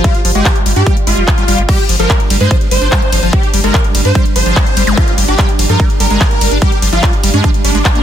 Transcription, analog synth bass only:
0, 0, Header, 1, 2, 480
1, 0, Start_track
1, 0, Tempo, 410959
1, 50, Time_signature, 4, 2, 24, 8
1, 9377, End_track
2, 0, Start_track
2, 0, Title_t, "Analog synth bass"
2, 0, Program_c, 0, 38
2, 290, Note_on_c, 0, 31, 97
2, 370, Note_off_c, 0, 31, 0
2, 410, Note_on_c, 0, 31, 82
2, 490, Note_off_c, 0, 31, 0
2, 770, Note_on_c, 0, 31, 93
2, 850, Note_off_c, 0, 31, 0
2, 890, Note_on_c, 0, 43, 84
2, 970, Note_off_c, 0, 43, 0
2, 1250, Note_on_c, 0, 31, 93
2, 1330, Note_off_c, 0, 31, 0
2, 1370, Note_on_c, 0, 29, 83
2, 1450, Note_off_c, 0, 29, 0
2, 1730, Note_on_c, 0, 31, 96
2, 1810, Note_off_c, 0, 31, 0
2, 1850, Note_on_c, 0, 31, 81
2, 1930, Note_off_c, 0, 31, 0
2, 2210, Note_on_c, 0, 31, 97
2, 2290, Note_off_c, 0, 31, 0
2, 2330, Note_on_c, 0, 31, 84
2, 2409, Note_off_c, 0, 31, 0
2, 2690, Note_on_c, 0, 31, 94
2, 2769, Note_off_c, 0, 31, 0
2, 2810, Note_on_c, 0, 43, 82
2, 2890, Note_off_c, 0, 43, 0
2, 3170, Note_on_c, 0, 31, 93
2, 3249, Note_off_c, 0, 31, 0
2, 3290, Note_on_c, 0, 31, 81
2, 3370, Note_off_c, 0, 31, 0
2, 3650, Note_on_c, 0, 31, 94
2, 3730, Note_off_c, 0, 31, 0
2, 3770, Note_on_c, 0, 31, 82
2, 3850, Note_off_c, 0, 31, 0
2, 4130, Note_on_c, 0, 31, 100
2, 4209, Note_off_c, 0, 31, 0
2, 4250, Note_on_c, 0, 31, 85
2, 4329, Note_off_c, 0, 31, 0
2, 4610, Note_on_c, 0, 31, 93
2, 4690, Note_off_c, 0, 31, 0
2, 4730, Note_on_c, 0, 43, 82
2, 4809, Note_off_c, 0, 43, 0
2, 5090, Note_on_c, 0, 31, 93
2, 5169, Note_off_c, 0, 31, 0
2, 5210, Note_on_c, 0, 31, 85
2, 5290, Note_off_c, 0, 31, 0
2, 5570, Note_on_c, 0, 31, 96
2, 5649, Note_off_c, 0, 31, 0
2, 5690, Note_on_c, 0, 31, 82
2, 5769, Note_off_c, 0, 31, 0
2, 6050, Note_on_c, 0, 31, 100
2, 6130, Note_off_c, 0, 31, 0
2, 6170, Note_on_c, 0, 31, 80
2, 6250, Note_off_c, 0, 31, 0
2, 6530, Note_on_c, 0, 31, 95
2, 6610, Note_off_c, 0, 31, 0
2, 6650, Note_on_c, 0, 43, 84
2, 6730, Note_off_c, 0, 43, 0
2, 7010, Note_on_c, 0, 31, 96
2, 7090, Note_off_c, 0, 31, 0
2, 7130, Note_on_c, 0, 31, 81
2, 7210, Note_off_c, 0, 31, 0
2, 7490, Note_on_c, 0, 31, 98
2, 7569, Note_off_c, 0, 31, 0
2, 7610, Note_on_c, 0, 31, 82
2, 7690, Note_off_c, 0, 31, 0
2, 7970, Note_on_c, 0, 31, 98
2, 8050, Note_off_c, 0, 31, 0
2, 8090, Note_on_c, 0, 31, 85
2, 8170, Note_off_c, 0, 31, 0
2, 8450, Note_on_c, 0, 31, 96
2, 8530, Note_off_c, 0, 31, 0
2, 8570, Note_on_c, 0, 43, 83
2, 8650, Note_off_c, 0, 43, 0
2, 8930, Note_on_c, 0, 31, 94
2, 9010, Note_off_c, 0, 31, 0
2, 9050, Note_on_c, 0, 31, 83
2, 9130, Note_off_c, 0, 31, 0
2, 9377, End_track
0, 0, End_of_file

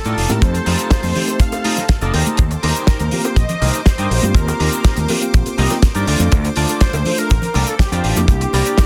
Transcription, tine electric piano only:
0, 0, Header, 1, 2, 480
1, 0, Start_track
1, 0, Tempo, 491803
1, 409, Time_signature, 4, 2, 24, 8
1, 8642, End_track
2, 0, Start_track
2, 0, Title_t, "Tine electric piano"
2, 0, Program_c, 0, 4
2, 277, Note_on_c, 0, 57, 90
2, 284, Note_on_c, 0, 60, 82
2, 291, Note_on_c, 0, 63, 87
2, 297, Note_on_c, 0, 67, 99
2, 1094, Note_off_c, 0, 57, 0
2, 1098, Note_off_c, 0, 60, 0
2, 1101, Note_off_c, 0, 63, 0
2, 1104, Note_off_c, 0, 67, 0
2, 1124, Note_on_c, 0, 57, 91
2, 1127, Note_on_c, 0, 60, 89
2, 1130, Note_on_c, 0, 63, 86
2, 1133, Note_on_c, 0, 67, 106
2, 1220, Note_off_c, 0, 57, 0
2, 1222, Note_off_c, 0, 60, 0
2, 1224, Note_off_c, 0, 63, 0
2, 1225, Note_off_c, 0, 67, 0
2, 1245, Note_on_c, 0, 57, 82
2, 1248, Note_on_c, 0, 60, 71
2, 1250, Note_on_c, 0, 63, 76
2, 1253, Note_on_c, 0, 67, 86
2, 1703, Note_off_c, 0, 57, 0
2, 1705, Note_off_c, 0, 60, 0
2, 1706, Note_off_c, 0, 63, 0
2, 1707, Note_off_c, 0, 67, 0
2, 1963, Note_on_c, 0, 57, 90
2, 1965, Note_on_c, 0, 60, 81
2, 1970, Note_on_c, 0, 63, 84
2, 1973, Note_on_c, 0, 69, 100
2, 2059, Note_off_c, 0, 57, 0
2, 2061, Note_off_c, 0, 60, 0
2, 2063, Note_off_c, 0, 63, 0
2, 2064, Note_off_c, 0, 69, 0
2, 3043, Note_on_c, 0, 58, 96
2, 3047, Note_on_c, 0, 60, 84
2, 3050, Note_on_c, 0, 65, 83
2, 3054, Note_on_c, 0, 67, 98
2, 3140, Note_off_c, 0, 58, 0
2, 3142, Note_off_c, 0, 60, 0
2, 3144, Note_off_c, 0, 65, 0
2, 3145, Note_off_c, 0, 67, 0
2, 3163, Note_on_c, 0, 58, 76
2, 3165, Note_on_c, 0, 60, 68
2, 3169, Note_on_c, 0, 65, 67
2, 3172, Note_on_c, 0, 67, 76
2, 3316, Note_off_c, 0, 58, 0
2, 3316, Note_off_c, 0, 60, 0
2, 3319, Note_off_c, 0, 65, 0
2, 3320, Note_off_c, 0, 67, 0
2, 4118, Note_on_c, 0, 58, 93
2, 4124, Note_on_c, 0, 60, 84
2, 4131, Note_on_c, 0, 65, 88
2, 4136, Note_on_c, 0, 67, 106
2, 4935, Note_off_c, 0, 58, 0
2, 4938, Note_off_c, 0, 60, 0
2, 4941, Note_off_c, 0, 65, 0
2, 4944, Note_off_c, 0, 67, 0
2, 4963, Note_on_c, 0, 58, 91
2, 4967, Note_on_c, 0, 60, 85
2, 4971, Note_on_c, 0, 65, 88
2, 4974, Note_on_c, 0, 67, 108
2, 5060, Note_off_c, 0, 58, 0
2, 5062, Note_off_c, 0, 60, 0
2, 5064, Note_off_c, 0, 65, 0
2, 5066, Note_off_c, 0, 67, 0
2, 5084, Note_on_c, 0, 58, 84
2, 5086, Note_on_c, 0, 60, 71
2, 5089, Note_on_c, 0, 65, 78
2, 5094, Note_on_c, 0, 67, 88
2, 5543, Note_off_c, 0, 58, 0
2, 5544, Note_off_c, 0, 60, 0
2, 5545, Note_off_c, 0, 65, 0
2, 5547, Note_off_c, 0, 67, 0
2, 5563, Note_on_c, 0, 58, 93
2, 5567, Note_on_c, 0, 60, 84
2, 5569, Note_on_c, 0, 65, 89
2, 5572, Note_on_c, 0, 70, 99
2, 5716, Note_off_c, 0, 58, 0
2, 5718, Note_off_c, 0, 60, 0
2, 5719, Note_off_c, 0, 65, 0
2, 5720, Note_off_c, 0, 70, 0
2, 5917, Note_on_c, 0, 57, 100
2, 5922, Note_on_c, 0, 62, 83
2, 5930, Note_on_c, 0, 65, 84
2, 5936, Note_on_c, 0, 69, 100
2, 6854, Note_off_c, 0, 57, 0
2, 6857, Note_off_c, 0, 62, 0
2, 6861, Note_off_c, 0, 65, 0
2, 6864, Note_off_c, 0, 69, 0
2, 6886, Note_on_c, 0, 57, 93
2, 6889, Note_on_c, 0, 62, 87
2, 6892, Note_on_c, 0, 65, 84
2, 6895, Note_on_c, 0, 69, 105
2, 6981, Note_off_c, 0, 57, 0
2, 6983, Note_off_c, 0, 62, 0
2, 6984, Note_off_c, 0, 65, 0
2, 6986, Note_off_c, 0, 69, 0
2, 7004, Note_on_c, 0, 57, 71
2, 7007, Note_on_c, 0, 62, 65
2, 7010, Note_on_c, 0, 65, 69
2, 7014, Note_on_c, 0, 69, 82
2, 7156, Note_off_c, 0, 57, 0
2, 7158, Note_off_c, 0, 62, 0
2, 7159, Note_off_c, 0, 65, 0
2, 7161, Note_off_c, 0, 69, 0
2, 7958, Note_on_c, 0, 58, 97
2, 7965, Note_on_c, 0, 62, 84
2, 7971, Note_on_c, 0, 64, 85
2, 7978, Note_on_c, 0, 67, 101
2, 8642, Note_off_c, 0, 58, 0
2, 8642, Note_off_c, 0, 62, 0
2, 8642, Note_off_c, 0, 64, 0
2, 8642, Note_off_c, 0, 67, 0
2, 8642, End_track
0, 0, End_of_file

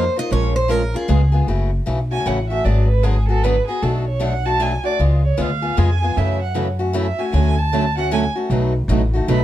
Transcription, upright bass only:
0, 0, Header, 1, 2, 480
1, 0, Start_track
1, 0, Key_signature, 3, "minor"
1, 0, Tempo, 390117
1, 379, Time_signature, 3, 2, 24, 8
1, 11603, End_track
2, 0, Start_track
2, 0, Title_t, "Upright bass"
2, 0, Program_c, 0, 32
2, 385, Note_on_c, 0, 34, 83
2, 1152, Note_off_c, 0, 34, 0
2, 1336, Note_on_c, 0, 37, 90
2, 1722, Note_off_c, 0, 37, 0
2, 1809, Note_on_c, 0, 30, 77
2, 2198, Note_off_c, 0, 30, 0
2, 2299, Note_on_c, 0, 35, 75
2, 2709, Note_off_c, 0, 35, 0
2, 2778, Note_on_c, 0, 33, 81
2, 3189, Note_off_c, 0, 33, 0
2, 3258, Note_on_c, 0, 32, 81
2, 4413, Note_off_c, 0, 32, 0
2, 4706, Note_on_c, 0, 35, 81
2, 5858, Note_off_c, 0, 35, 0
2, 6143, Note_on_c, 0, 37, 78
2, 6528, Note_off_c, 0, 37, 0
2, 6629, Note_on_c, 0, 38, 72
2, 7036, Note_off_c, 0, 38, 0
2, 7108, Note_on_c, 0, 41, 87
2, 7515, Note_off_c, 0, 41, 0
2, 7590, Note_on_c, 0, 42, 86
2, 8739, Note_off_c, 0, 42, 0
2, 9022, Note_on_c, 0, 38, 89
2, 10174, Note_off_c, 0, 38, 0
2, 10455, Note_on_c, 0, 35, 88
2, 10842, Note_off_c, 0, 35, 0
2, 10926, Note_on_c, 0, 33, 90
2, 11341, Note_off_c, 0, 33, 0
2, 11419, Note_on_c, 0, 35, 85
2, 11603, Note_off_c, 0, 35, 0
2, 11603, End_track
0, 0, End_of_file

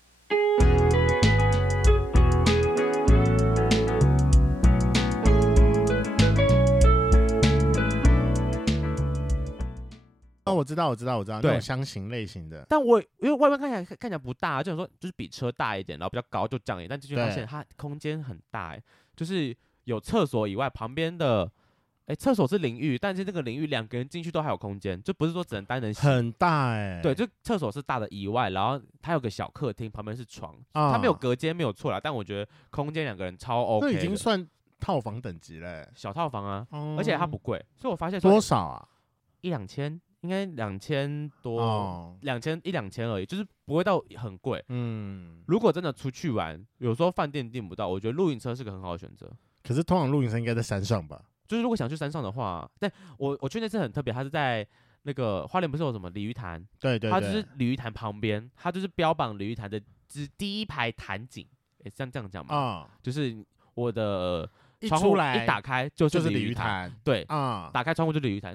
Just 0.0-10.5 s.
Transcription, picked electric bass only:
0, 0, Header, 1, 2, 480
1, 0, Start_track
1, 0, Tempo, 620476
1, 468, Time_signature, 4, 2, 24, 8
1, 8097, End_track
2, 0, Start_track
2, 0, Title_t, "Picked electric bass"
2, 0, Program_c, 0, 34
2, 468, Note_on_c, 0, 28, 90
2, 851, Note_off_c, 0, 28, 0
2, 947, Note_on_c, 0, 32, 84
2, 1185, Note_off_c, 0, 32, 0
2, 1185, Note_on_c, 0, 30, 73
2, 1569, Note_off_c, 0, 30, 0
2, 1663, Note_on_c, 0, 28, 71
2, 2047, Note_off_c, 0, 28, 0
2, 2384, Note_on_c, 0, 33, 103
2, 3073, Note_off_c, 0, 33, 0
2, 3104, Note_on_c, 0, 37, 86
2, 3488, Note_off_c, 0, 37, 0
2, 3583, Note_on_c, 0, 35, 65
2, 3968, Note_off_c, 0, 35, 0
2, 4065, Note_on_c, 0, 33, 85
2, 4641, Note_off_c, 0, 33, 0
2, 4785, Note_on_c, 0, 32, 85
2, 4977, Note_off_c, 0, 32, 0
2, 5023, Note_on_c, 0, 35, 87
2, 5505, Note_off_c, 0, 35, 0
2, 5505, Note_on_c, 0, 33, 72
2, 5697, Note_off_c, 0, 33, 0
2, 5744, Note_on_c, 0, 37, 83
2, 5988, Note_off_c, 0, 37, 0
2, 5988, Note_on_c, 0, 33, 80
2, 6179, Note_off_c, 0, 33, 0
2, 6228, Note_on_c, 0, 35, 99
2, 6612, Note_off_c, 0, 35, 0
2, 6710, Note_on_c, 0, 38, 76
2, 6901, Note_off_c, 0, 38, 0
2, 6949, Note_on_c, 0, 37, 86
2, 7333, Note_off_c, 0, 37, 0
2, 7426, Note_on_c, 0, 35, 81
2, 7811, Note_off_c, 0, 35, 0
2, 8097, End_track
0, 0, End_of_file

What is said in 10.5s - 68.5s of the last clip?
Uh, 我知道，我知道，我知道，对，那种箱型类型的。但我因为外观看起来看起来不大，就想说就是比车大一点，然后比较高就这样。但进去发现它空间很大，哎，就是有厕所以外，旁边的。哎，厕所是淋浴，但是这个淋浴两个人进去都还有空间，就不是说只能单人洗。很大哎、欸，对，就厕所是大的以外，然后它有个小客厅，旁边是床，啊、它没有隔间，没有错啦。但我觉得空间两个人超 OK，那已经算 套房等级嘞、欸，小套房啊，嗯、而且它不贵，所以我发现多少啊？一两千，应该两千多，两千、哦、一两千而已，就是不会到很贵。嗯，如果真的出去玩，有时候饭店订不到，我觉得露营车是个很好的选择。可是通常露营车应该在山上吧？就是如果想去山上的话，但我我去那次很特别，它是在那个花莲，不是有什么鲤鱼潭？对，对对，它就是鲤鱼潭旁边，它就是标榜鲤鱼潭的之第一排潭景，诶，像这样讲嘛？啊、嗯，就是我的一出来一打开就是鲤鱼潭，对啊，嗯、打开窗户就是鲤鱼潭。